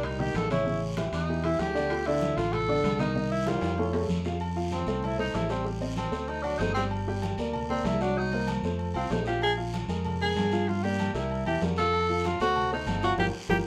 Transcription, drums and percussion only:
0.03 high conga soft
0.03 low conga medium
0.03 high timbale loud
0.03 long guiro medium
0.20 high conga soft
0.34 high conga medium
0.34 high timbale medium
0.34 low timbale medium
0.34 short guiro medium
0.50 high conga medium
0.50 high timbale medium
0.50 short guiro medium
0.66 high conga soft
0.66 long guiro medium
0.82 high conga soft
0.97 high conga loud
0.97 high timbale loud
0.97 low timbale medium
0.97 short guiro medium
1.13 high conga soft
1.13 high timbale medium
1.13 short guiro medium
1.28 high conga soft
1.28 long guiro medium
1.44 high conga soft
1.44 high timbale medium
1.59 high conga medium
1.59 low timbale medium
1.59 short guiro medium
1.75 high conga soft
1.75 short guiro medium
1.90 high conga soft
1.90 high timbale loud
1.90 long guiro medium
2.06 high conga soft
2.06 high timbale medium
2.21 high conga loud
2.21 low timbale medium
2.21 short guiro medium
2.37 high conga soft
2.37 high timbale medium
2.37 short guiro medium
2.53 high conga soft
2.53 low conga medium
2.53 high timbale loud
2.53 long guiro medium
2.68 high conga soft
2.68 low conga medium
2.84 high conga medium
2.84 high timbale medium
2.84 low timbale medium
2.84 short guiro medium
2.99 high timbale medium
2.99 short guiro medium
3.16 long guiro medium
3.46 high conga loud
3.46 high timbale loud
3.46 short guiro medium
3.61 high conga soft
3.61 high timbale loud
3.61 short guiro medium
3.78 high timbale medium
3.78 long guiro medium
3.93 high conga soft
3.93 low timbale loud
4.09 high conga medium
4.09 short guiro medium
4.25 high conga soft
4.25 low timbale medium
4.25 short guiro medium
4.40 low agogo loud
4.40 long guiro medium
4.56 high conga soft
4.71 high conga loud
4.71 low timbale medium
4.71 low agogo medium
4.71 short guiro medium
4.87 high conga soft
4.87 low agogo medium
4.87 short guiro medium
5.03 high conga soft
5.03 low conga medium
5.03 low agogo loud
5.03 long guiro medium
5.19 high conga soft
5.19 low conga medium
5.34 high conga medium
5.34 low timbale medium
5.34 low agogo medium
5.34 short guiro medium
5.49 low agogo medium
5.49 short guiro medium
5.64 high conga soft
5.64 long guiro medium
5.81 high conga soft
5.81 low agogo medium
5.96 high conga loud
5.96 low timbale medium
5.96 low agogo loud
5.96 short guiro medium
6.12 short guiro medium
6.28 high conga soft
6.28 low agogo medium
6.28 long guiro medium
6.44 high conga soft
6.44 low agogo loud
6.59 high conga medium
6.59 low timbale medium
6.59 short guiro medium
6.75 high conga soft
6.75 low agogo medium
6.75 short guiro medium
6.91 high conga soft
6.91 low agogo loud
6.91 long guiro medium
7.07 high conga soft
7.22 high conga loud
7.22 low timbale medium
7.22 low agogo medium
7.22 short guiro medium
7.38 high conga soft
7.38 low agogo medium
7.38 short guiro medium
7.53 high conga soft
7.53 low conga medium
7.53 low agogo loud
7.53 long guiro medium
7.70 high conga soft
7.70 low conga medium
7.85 high conga medium
7.85 low timbale medium
7.85 low agogo loud
7.85 short guiro medium
8.01 low agogo medium
8.01 short guiro medium
8.16 high conga soft
8.16 long guiro medium
8.32 high conga soft
8.32 low agogo medium
8.47 high conga loud
8.47 low timbale medium
8.47 low agogo loud
8.47 short guiro medium
8.64 high conga soft
8.64 short guiro medium
8.79 high conga soft
8.79 low agogo medium
8.79 long guiro medium
8.94 high conga soft
8.94 low agogo loud
9.10 high conga medium
9.10 low timbale medium
9.10 short guiro medium
9.26 low agogo medium
9.26 short guiro medium
9.42 high conga soft
9.42 low agogo loud
9.42 long guiro medium
9.58 high conga soft
9.73 high conga loud
9.73 low timbale medium
9.73 low agogo medium
9.73 short guiro medium
9.89 high conga soft
9.89 low agogo medium
9.89 short guiro medium
10.05 high conga soft
10.05 low conga medium
10.05 low agogo loud
10.05 long guiro medium
10.21 high conga soft
10.36 high conga medium
10.36 low timbale medium
10.36 low agogo loud
10.36 short guiro medium
10.52 low agogo medium
10.52 short guiro medium
10.67 high conga soft
10.67 long guiro medium
10.84 low agogo medium
10.99 high conga medium
10.99 low timbale medium
10.99 low agogo loud
10.99 short guiro medium
11.15 high conga soft
11.15 short guiro medium
11.30 high conga soft
11.30 low agogo medium
11.30 long guiro medium
11.46 high conga soft
11.46 low agogo loud
11.61 high conga medium
11.61 low timbale medium
11.61 short guiro medium
11.76 low agogo medium
11.76 short guiro medium
11.93 high conga soft
11.93 low agogo loud
11.93 long guiro medium
12.24 high conga loud
12.24 low timbale medium
12.24 low agogo medium
12.24 short guiro medium
12.40 high conga soft
12.40 low agogo medium
12.40 short guiro medium
12.56 high conga soft
12.56 low conga medium
12.56 low agogo loud
12.56 long guiro medium
12.72 high conga soft
12.87 high conga medium
12.87 low timbale medium
12.87 low agogo loud
12.87 short guiro medium
13.02 high conga medium
13.02 low agogo medium
13.02 short guiro medium
13.18 high conga loud
13.18 high timbale loud
13.18 long guiro loud
13.49 high conga loud
13.49 high timbale loud
13.49 long guiro loud

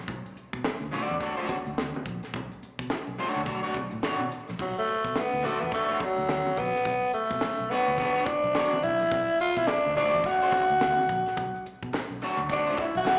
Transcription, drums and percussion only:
0.08 kick loud
0.08 closed hi-hat medium
0.08 muted conga medium
0.26 closed hi-hat soft
0.37 closed hi-hat medium
0.53 kick medium
0.53 closed hi-hat soft
0.64 snare loud
0.64 high conga medium
0.82 closed hi-hat soft
0.94 open hi-hat medium
0.94 muted conga soft
0.94 low conga medium
1.09 closed hi-hat medium
1.20 kick medium
1.20 closed hi-hat medium
1.38 closed hi-hat soft
1.49 kick medium
1.49 closed hi-hat medium
1.49 muted conga medium
1.67 closed hi-hat soft
1.78 snare loud
1.78 high conga medium
1.94 closed hi-hat soft
1.94 high conga medium
2.06 kick medium
2.06 closed hi-hat medium
2.23 snare soft
2.23 closed hi-hat medium
2.34 kick loud
2.34 closed hi-hat medium
2.34 muted conga medium
2.52 closed hi-hat soft
2.63 closed hi-hat medium
2.79 kick loud
2.79 closed hi-hat soft
2.90 snare loud
2.90 high conga medium
3.07 closed hi-hat soft
3.19 open hi-hat medium
3.19 muted conga soft
3.34 closed hi-hat medium
3.46 kick loud
3.46 closed hi-hat medium
3.64 closed hi-hat soft
3.74 kick medium
3.74 closed hi-hat medium
3.74 muted conga medium
3.91 closed hi-hat medium
4.03 snare loud
4.03 high conga medium
4.20 closed hi-hat soft
4.20 high conga medium
4.32 closed hi-hat medium
4.48 snare soft
4.48 closed hi-hat soft
4.59 kick loud
4.59 crash loud
4.59 muted conga medium
4.77 closed hi-hat soft
4.87 closed hi-hat medium
5.04 kick medium
5.04 closed hi-hat soft
5.16 snare loud
5.16 high conga medium
5.33 closed hi-hat soft
5.44 open hi-hat medium
5.44 low conga medium
5.61 closed hi-hat medium
5.72 kick loud
5.72 closed hi-hat medium
5.89 closed hi-hat soft
6.00 kick medium
6.00 closed hi-hat medium
6.00 muted conga medium
6.17 closed hi-hat soft
6.29 snare loud
6.29 high conga medium
6.46 high conga medium
6.57 kick medium
6.57 closed hi-hat medium
6.75 snare soft
6.75 closed hi-hat soft
6.85 kick loud
6.85 closed hi-hat medium
6.85 muted conga medium
7.13 closed hi-hat medium
7.30 kick medium
7.30 closed hi-hat soft
7.41 snare loud
7.41 high conga medium
7.59 closed hi-hat soft
7.71 open hi-hat medium
7.71 muted conga soft
7.86 closed hi-hat medium
7.98 kick loud
7.98 closed hi-hat loud
7.98 low conga medium
8.15 closed hi-hat soft
8.26 kick loud
8.26 closed hi-hat medium
8.26 muted conga medium
8.43 closed hi-hat soft
8.55 snare loud
8.55 high conga medium
8.71 closed hi-hat soft
8.71 high conga medium
8.83 closed hi-hat medium
9.00 snare soft
9.00 closed hi-hat soft
9.11 kick loud
9.11 closed hi-hat medium
9.11 muted conga medium
9.28 closed hi-hat soft
9.40 closed hi-hat medium
9.56 kick medium
9.56 closed hi-hat soft
9.67 snare loud
9.67 high conga medium
9.84 closed hi-hat soft
9.96 open hi-hat medium
9.96 low conga loud
10.12 closed hi-hat medium
10.24 kick loud
10.24 closed hi-hat medium
10.42 closed hi-hat soft
10.52 kick loud
10.52 closed hi-hat medium
10.52 muted conga medium
10.69 closed hi-hat soft
10.81 snare loud
10.81 high conga medium
10.98 closed hi-hat soft
10.98 high conga medium
11.09 kick medium
11.09 closed hi-hat medium
11.26 snare soft
11.26 closed hi-hat soft
11.37 kick loud
11.37 closed hi-hat medium
11.37 muted conga medium
11.56 closed hi-hat soft
11.66 closed hi-hat medium
11.83 kick medium
11.83 closed hi-hat soft
11.93 snare loud
11.93 high conga medium
12.12 closed hi-hat soft
12.22 open hi-hat medium
12.22 muted conga soft
12.39 closed hi-hat medium
12.50 kick loud
12.50 closed hi-hat medium
12.50 low conga medium
12.77 kick loud
12.77 closed hi-hat medium
12.77 muted conga medium
12.96 closed hi-hat soft
13.05 snare loud
13.05 high conga medium

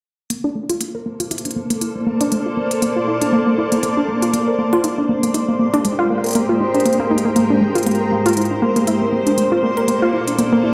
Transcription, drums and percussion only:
0.30 closed hi-hat medium
0.69 closed hi-hat medium
0.81 closed hi-hat medium
1.20 closed hi-hat medium
1.31 closed hi-hat medium
1.38 closed hi-hat soft
1.45 closed hi-hat soft
1.51 closed hi-hat soft
1.70 closed hi-hat medium
1.81 closed hi-hat medium
2.21 closed hi-hat medium
2.32 closed hi-hat medium
2.71 closed hi-hat medium
2.82 closed hi-hat medium
3.22 closed hi-hat medium
3.72 closed hi-hat medium
3.83 closed hi-hat medium
4.22 closed hi-hat medium
4.34 closed hi-hat medium
4.73 closed hi-hat medium
4.84 closed hi-hat medium
5.23 closed hi-hat medium
5.34 closed hi-hat medium
5.74 closed hi-hat medium
5.85 closed hi-hat medium
6.24 closed hi-hat soft
6.26 closed hi-hat soft
6.29 closed hi-hat soft
6.31 closed hi-hat soft
6.33 closed hi-hat soft
6.35 closed hi-hat medium
6.74 closed hi-hat soft
6.80 closed hi-hat soft
6.86 closed hi-hat medium
6.93 closed hi-hat soft
7.18 closed hi-hat soft
7.36 closed hi-hat medium
7.75 closed hi-hat soft
7.78 closed hi-hat soft
7.83 closed hi-hat soft
7.87 closed hi-hat medium
7.91 closed hi-hat soft
7.95 closed hi-hat soft
8.26 closed hi-hat soft
8.28 closed hi-hat soft
8.33 closed hi-hat soft
8.37 closed hi-hat medium
8.42 closed hi-hat soft
8.45 closed hi-hat soft
8.76 closed hi-hat soft
8.87 closed hi-hat medium
9.27 closed hi-hat soft
9.38 closed hi-hat medium
9.77 closed hi-hat soft
9.88 closed hi-hat medium
10.28 closed hi-hat soft
10.39 closed hi-hat medium

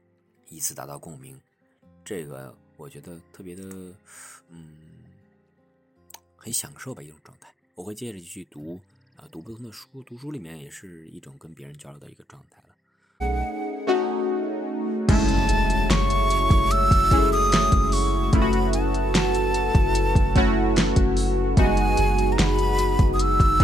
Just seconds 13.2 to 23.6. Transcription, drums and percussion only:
15.09 kick loud
15.09 closed hi-hat medium
15.09 crash loud
15.29 closed hi-hat soft
15.49 closed hi-hat medium
15.70 closed hi-hat soft
15.90 snare loud
15.90 closed hi-hat medium
16.10 closed hi-hat soft
16.30 closed hi-hat medium
16.50 kick loud
16.50 closed hi-hat medium
16.71 closed hi-hat medium
16.91 kick medium
16.91 closed hi-hat medium
17.11 kick medium
17.11 closed hi-hat medium
17.52 snare loud
17.52 closed hi-hat medium
17.72 kick medium
17.72 closed hi-hat medium
17.92 open hi-hat medium
18.33 kick loud
18.33 closed hi-hat medium
18.53 closed hi-hat soft
18.73 closed hi-hat medium
18.94 closed hi-hat soft
19.15 snare loud
19.15 closed hi-hat medium
19.35 closed hi-hat soft
19.54 closed hi-hat medium
19.75 kick loud
19.75 closed hi-hat medium
19.95 closed hi-hat medium
20.15 kick medium
20.15 closed hi-hat medium
20.36 kick medium
20.36 closed hi-hat soft
20.76 snare loud
20.76 closed hi-hat medium
20.96 kick medium
20.96 closed hi-hat medium
21.17 open hi-hat medium
21.57 kick loud
21.57 closed hi-hat medium
21.77 closed hi-hat medium
21.97 closed hi-hat medium
22.19 closed hi-hat soft
22.39 snare loud
22.39 closed hi-hat medium
22.59 closed hi-hat soft
22.79 closed hi-hat medium
22.99 kick loud
22.99 closed hi-hat medium
23.19 closed hi-hat medium
23.40 kick medium
23.40 closed hi-hat medium
23.60 kick medium
23.60 closed hi-hat soft

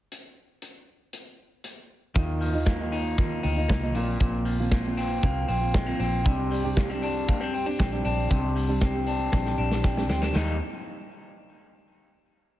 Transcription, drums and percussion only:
0.12 closed hi-hat medium
0.62 closed hi-hat soft
1.13 closed hi-hat medium
1.64 closed hi-hat medium
2.15 kick loud
2.15 closed hi-hat medium
2.42 open hi-hat medium
2.66 kick loud
2.66 snare medium
2.66 closed hi-hat medium
2.93 open hi-hat medium
3.18 kick loud
3.18 closed hi-hat medium
3.44 open hi-hat medium
3.69 kick loud
3.69 snare loud
3.69 closed hi-hat medium
3.95 open hi-hat medium
4.20 kick loud
4.20 closed hi-hat medium
4.46 open hi-hat medium
4.71 kick loud
4.71 snare medium
4.71 closed hi-hat medium
4.98 open hi-hat medium
5.23 kick loud
5.23 closed hi-hat medium
5.49 open hi-hat medium
5.74 kick loud
5.74 snare loud
5.74 closed hi-hat medium
6.00 open hi-hat medium
6.26 kick loud
6.26 closed hi-hat medium
6.52 open hi-hat medium
6.77 kick loud
6.77 snare loud
6.77 closed hi-hat medium
7.03 open hi-hat medium
7.29 kick medium
7.29 closed hi-hat medium
7.54 open hi-hat medium
7.80 kick loud
7.80 snare medium
7.80 closed hi-hat medium
8.05 open hi-hat medium
8.30 kick loud
8.30 closed hi-hat medium
8.57 open hi-hat medium
8.81 kick medium
8.81 snare loud
8.81 closed hi-hat medium
9.06 open hi-hat medium
9.32 kick medium
9.32 snare soft
9.46 snare soft
9.71 snare medium
9.84 kick loud
9.84 snare medium
9.97 snare medium
10.10 snare medium
10.23 snare medium
10.36 snare medium

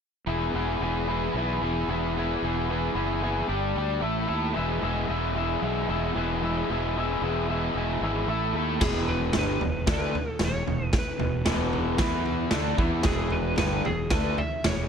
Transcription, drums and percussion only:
8.81 kick medium
8.81 snare loud
8.81 floor tom medium
8.81 crash loud
9.08 floor tom medium
9.33 snare loud
9.33 floor tom medium
9.61 floor tom medium
9.87 kick loud
9.87 snare loud
9.87 floor tom medium
10.15 floor tom medium
10.39 snare loud
10.39 floor tom medium
10.68 floor tom medium
10.93 kick loud
10.93 snare medium
10.93 floor tom medium
11.20 floor tom medium
11.46 snare loud
11.46 floor tom medium
11.73 floor tom medium
11.98 kick loud
11.98 snare loud
11.98 floor tom medium
12.26 floor tom medium
12.51 snare loud
12.51 floor tom medium
12.78 kick medium
12.78 floor tom medium
13.03 kick medium
13.03 snare loud
13.03 floor tom medium
13.30 floor tom medium
13.58 snare loud
13.58 floor tom medium
13.85 floor tom medium
14.10 kick loud
14.10 snare loud
14.10 floor tom medium
14.38 floor tom medium
14.64 snare loud
14.64 floor tom medium

